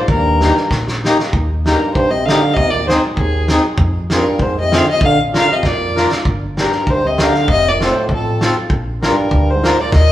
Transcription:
0.00 0.11 G#2 medium
0.08 0.49 D#2 medium
0.08 0.67 A#4 medium
0.08 kick medium
0.12 0.69 G2 medium
0.41 0.55 A#3 medium
0.41 0.55 D#4 medium
0.41 0.55 G4 medium
0.41 snare medium
0.56 snare soft
0.70 1.11 A#1 medium
0.70 kick medium
0.70 snare soft
0.88 snare soft
1.05 1.18 A#3 medium
1.05 1.18 D#4 medium
1.05 1.18 G4 medium
1.05 snare medium
1.19 snare soft
1.33 1.73 D#2 medium
1.33 kick medium
1.66 1.93 G2 medium
1.66 1.79 A#3 medium
1.66 1.79 D#4 soft
1.66 1.80 G4 medium
1.66 1.93 A#4 medium
1.66 snare medium
1.94 2.35 A#1 medium
1.94 2.11 G2 medium
1.94 2.12 C5 medium
1.94 kick medium
2.10 2.27 C3 medium
2.10 2.27 D#5 medium
2.26 2.57 D3 medium
2.26 2.42 A#3 medium
2.26 2.41 D#4 medium
2.26 2.42 G4 medium
2.26 2.56 F5 medium
2.26 snare medium
2.54 2.96 D#2 medium
2.54 2.70 C3 medium
2.54 2.72 D#5 loud
2.54 kick medium
2.69 2.85 A#2 medium
2.69 2.88 D5 medium
2.85 2.99 G#2 medium
2.85 3.01 C5 medium
2.85 snare medium
2.89 3.02 C4 medium
2.89 3.02 D#4 medium
2.89 3.02 G#4 medium
3.15 3.60 D#2 medium
3.15 3.57 D#2 medium
3.15 3.60 G#4 medium
3.15 kick medium
3.48 3.62 C4 medium
3.48 3.63 D#4 medium
3.48 3.63 G#4 medium
3.48 snare medium
3.78 4.18 F2 medium
3.78 kick medium
4.10 4.44 G2 medium
4.10 4.24 C4 medium
4.10 4.24 F4 medium
4.10 4.25 G#4 medium
4.10 4.43 A#4 medium
4.10 snare medium
4.39 4.79 F2 medium
4.39 4.58 G#2 medium
4.39 4.57 C5 medium
4.39 kick medium
4.60 4.78 C3 medium
4.60 4.78 D#5 medium
4.72 4.85 C4 medium
4.72 4.86 F4 medium
4.72 4.86 G#4 medium
4.72 4.89 F5 medium
4.72 snare medium
4.76 4.89 D3 medium
4.90 5.03 C3 medium
4.90 5.02 D#5 medium
5.01 5.41 A#1 medium
5.01 5.18 D3 medium
5.01 kick medium
5.05 5.19 F5 loud
5.33 5.47 D4 medium
5.33 5.47 F4 medium
5.33 5.47 A#4 medium
5.33 snare medium
5.38 5.53 D3 medium
5.38 5.54 F5 medium
5.51 5.68 C3 medium
5.51 5.68 D#5 medium
5.63 6.04 F2 medium
5.63 6.13 A#2 medium
5.63 6.13 D5 medium
5.63 kick medium
5.63 snare soft
5.96 6.10 D4 medium
5.96 6.09 F4 medium
5.96 6.10 A#4 medium
5.96 snare medium
6.11 snare medium
6.25 6.66 G1 medium
6.25 kick medium
6.57 6.87 G2 medium
6.57 6.72 D4 medium
6.57 6.72 G4 medium
6.57 6.72 A#4 medium
6.57 6.92 A#4 medium
6.57 snare medium
6.72 snare soft
6.87 7.27 D2 medium
6.87 7.05 G2 medium
6.87 7.08 C5 medium
6.87 kick medium
7.03 7.24 C3 medium
7.03 7.25 D#5 medium
7.18 7.50 D3 medium
7.18 7.33 D4 medium
7.18 7.33 G4 medium
7.18 7.33 A#4 medium
7.18 snare medium
7.24 7.50 F5 medium
7.34 snare soft
7.48 7.88 F1 medium
7.48 7.71 C3 medium
7.48 7.70 D#5 loud
7.48 kick medium
7.68 7.83 A#2 medium
7.68 7.83 D5 medium
7.81 7.94 C4 medium
7.81 7.94 F4 medium
7.81 7.94 A4 medium
7.81 8.10 C5 medium
7.81 snare medium
7.86 8.10 A2 medium
8.09 8.49 A1 medium
8.09 kick medium
8.14 8.56 F2 medium
8.14 8.55 A4 medium
8.41 8.55 C4 medium
8.41 8.55 F4 medium
8.41 8.55 A4 medium
8.41 snare medium
8.70 9.10 A#1 medium
8.70 kick medium
9.02 9.16 D4 medium
9.02 9.16 F4 medium
9.02 9.16 A#4 medium
9.02 snare medium
9.07 9.55 G2 medium
9.07 9.52 A#4 medium
9.31 9.71 D2 medium
9.31 kick medium
9.50 9.83 G#2 medium
9.50 9.83 C5 medium
9.64 9.77 D4 medium
9.64 9.77 F4 medium
9.64 9.77 A#4 medium
9.64 snare medium
9.81 9.94 A#2 medium
9.81 9.93 D5 medium
9.92 10.11 D#2 medium
9.92 10.11 D#5 loud
9.92 kick medium
9.92 snare soft
9.96 10.11 A#2 medium

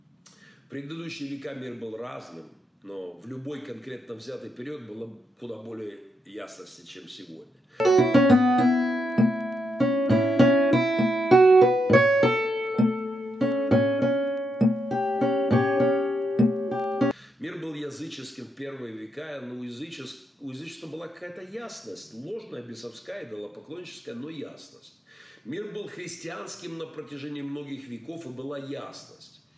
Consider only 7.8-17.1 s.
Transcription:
7.80 7.92 A3 medium
7.80 8.14 C#4 soft
7.85 7.99 F#4 medium
7.98 8.13 E4 medium
8.14 8.29 C#4 medium
8.29 8.83 A2 medium
8.29 8.59 B3 medium
8.58 9.79 E4 medium
9.18 9.72 A3 medium
9.80 10.10 C#4 soft
10.09 10.63 A2 medium
10.09 10.39 C#4 soft
10.09 10.72 E4 medium
10.39 10.69 C#4 loud
10.73 11.31 E4 medium
10.99 11.53 A3 medium
11.31 11.60 F#4 medium
11.61 11.90 B4 medium
11.90 12.43 A2 medium
11.90 12.21 C#5 medium
12.23 14.01 A4 loud
12.78 13.33 A3 medium
13.41 13.66 C#4 soft
13.71 14.24 A2 medium
13.71 14.00 C#4 soft
14.02 15.20 C#4 soft
14.61 15.14 A3 medium
14.91 15.50 G4 soft
15.21 15.50 C#4 soft
15.51 16.04 A2 medium
15.51 15.79 C#4 soft
15.51 16.70 G4 soft
15.51 17.11 C#5 soft
15.80 16.99 C#4 soft
16.39 16.92 A3 medium
16.71 17.11 G4 soft
17.01 17.11 C#4 soft

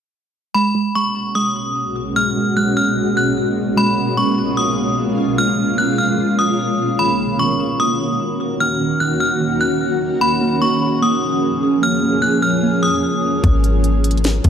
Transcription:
0.54 6.95 B2 medium
0.54 0.74 G#3 medium
0.54 6.95 G#3 medium
0.54 10.18 A#3 medium
0.54 10.18 C#4 medium
0.54 3.74 F#4 medium
0.54 0.93 B5 medium
0.75 0.94 G#3 medium
0.95 1.34 G#3 medium
0.95 1.33 C#6 medium
1.35 2.15 G#3 medium
1.35 1.73 D#6 medium
2.16 2.35 G#3 medium
2.16 2.54 F6 loud
2.36 2.56 G#3 medium
2.57 2.95 G#3 medium
2.57 2.76 F#6 medium
2.77 3.15 F6 medium
2.97 3.76 G#3 medium
3.17 3.36 F#6 medium
3.77 3.96 G#3 loud
3.77 6.96 F4 medium
3.77 4.15 B5 medium
3.97 4.16 G#3 medium
4.17 4.56 G#3 medium
4.17 4.55 C#6 medium
4.57 5.36 G#3 medium
4.57 4.95 D#6 medium
5.37 5.57 G#3 medium
5.37 5.76 F6 loud
5.58 5.77 G#3 medium
5.78 6.17 G#3 medium
5.78 5.97 F#6 medium
5.98 6.36 F6 medium
6.18 6.99 G#3 medium
6.39 6.96 D#6 medium
6.99 7.18 D#3 medium
6.99 10.18 D#3 medium
6.99 10.18 F#4 medium
6.99 7.37 B5 medium
7.19 7.38 D#3 medium
7.39 7.78 D#3 medium
7.39 7.77 C#6 medium
7.79 8.59 D#3 medium
7.79 8.18 D#6 medium
8.60 8.80 D#3 medium
8.60 8.98 F6 loud
8.81 9.00 D#3 medium
9.00 9.40 D#3 medium
9.00 9.20 F#6 medium
9.20 9.58 F6 medium
9.41 10.21 D#3 medium
9.61 9.80 F#6 medium
10.21 13.40 F3 medium
10.21 10.40 A#3 medium
10.21 13.40 A#3 medium
10.21 13.40 C#4 medium
10.21 13.40 G#4 medium
10.21 10.59 B5 loud
10.42 10.60 A#3 medium
10.61 11.01 A#3 medium
10.61 11.00 C#6 medium
11.02 11.80 A#3 medium
11.02 11.40 D#6 medium
11.82 12.01 A#3 medium
11.82 12.21 F6 loud
12.02 12.21 A#3 medium
12.22 12.62 A#3 medium
12.22 12.42 F#6 medium
12.42 12.81 F6 medium
12.63 13.44 A#3 medium
12.83 13.40 D#6 medium
13.44 14.40 G#1 loud
13.44 14.49 F#3 medium
13.44 14.49 B3 medium
13.44 14.49 C#4 medium
13.44 14.49 A#4 medium
13.44 kick loud
13.44 closed hi-hat medium
13.64 closed hi-hat medium
13.84 closed hi-hat medium
14.04 closed hi-hat medium
14.11 closed hi-hat medium
14.17 closed hi-hat soft
14.24 snare loud
14.24 closed hi-hat medium
14.44 14.49 G#1 loud
14.44 kick loud
14.44 closed hi-hat medium

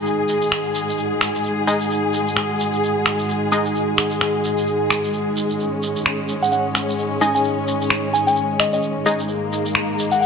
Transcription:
0.00 10.25 G#2 medium
0.00 1.65 G#3 medium
0.00 10.25 G#3 medium
0.00 1.65 D#4 medium
0.00 10.25 D#4 medium
0.00 1.65 G#4 medium
0.00 5.58 G#4 medium
0.00 10.25 G#4 medium
0.00 1.65 D#5 medium
0.00 5.96 F#5 medium
0.06 shekere soft
0.29 shekere medium
0.42 shekere soft
0.51 finger snap medium
0.51 shekere soft
0.75 shekere medium
0.89 shekere soft
0.98 shekere soft
1.21 finger snap medium
1.21 shekere medium
1.35 shekere soft
1.44 shekere soft
1.67 3.50 G#3 medium
1.67 3.50 D#4 medium
1.67 3.50 G#4 medium
1.67 3.50 D#5 medium
1.67 shekere medium
1.81 shekere soft
1.90 shekere soft
2.14 shekere medium
2.27 shekere soft
2.37 finger snap medium
2.37 shekere soft
2.60 shekere medium
2.73 shekere soft
2.83 shekere soft
3.06 finger snap medium
3.06 shekere medium
3.19 shekere soft
3.29 shekere soft
3.52 5.34 G#3 medium
3.52 5.34 D#4 medium
3.52 5.34 G#4 medium
3.52 5.34 D#5 medium
3.52 shekere medium
3.65 shekere soft
3.75 shekere soft
3.98 finger snap medium
3.98 shekere medium
4.11 shekere soft
4.21 finger snap medium
4.21 shekere soft
4.45 shekere medium
4.58 shekere soft
4.67 shekere soft
4.90 finger snap medium
4.90 shekere medium
5.04 shekere soft
5.13 shekere soft
5.37 shekere medium
5.50 shekere soft
5.60 9.28 C#4 medium
5.60 shekere soft
5.83 shekere medium
5.93 10.25 D#5 medium
5.93 shekere medium
6.06 finger snap medium
6.06 shekere soft
6.29 shekere medium
6.42 6.49 F#5 medium
6.42 shekere soft
6.52 6.61 F#5 medium
6.52 shekere soft
6.75 finger snap medium
6.75 shekere medium
6.89 shekere soft
6.98 shekere soft
7.21 9.04 G#3 medium
7.21 9.04 D#4 medium
7.21 9.04 G#4 medium
7.21 9.04 D#5 medium
7.21 7.30 G#5 medium
7.21 shekere medium
7.35 7.41 G#5 medium
7.35 shekere soft
7.44 shekere soft
7.68 shekere medium
7.82 shekere soft
7.90 finger snap medium
7.90 shekere soft
8.13 8.24 G#5 medium
8.13 shekere medium
8.27 8.43 G#5 medium
8.27 shekere medium
8.36 shekere soft
8.60 8.68 D#5 medium
8.60 finger snap medium
8.60 shekere medium
8.73 8.79 D#5 medium
8.73 shekere soft
8.83 shekere soft
9.06 10.25 G#3 medium
9.06 10.25 D#4 medium
9.06 10.25 G#4 medium
9.06 10.25 D#5 medium
9.06 shekere medium
9.20 shekere medium
9.28 10.25 A#3 medium
9.28 shekere soft
9.53 shekere medium
9.66 shekere medium
9.75 finger snap medium
9.75 shekere soft
9.99 shekere medium
10.12 10.18 F#5 medium
10.12 shekere soft
10.21 10.25 F#5 medium

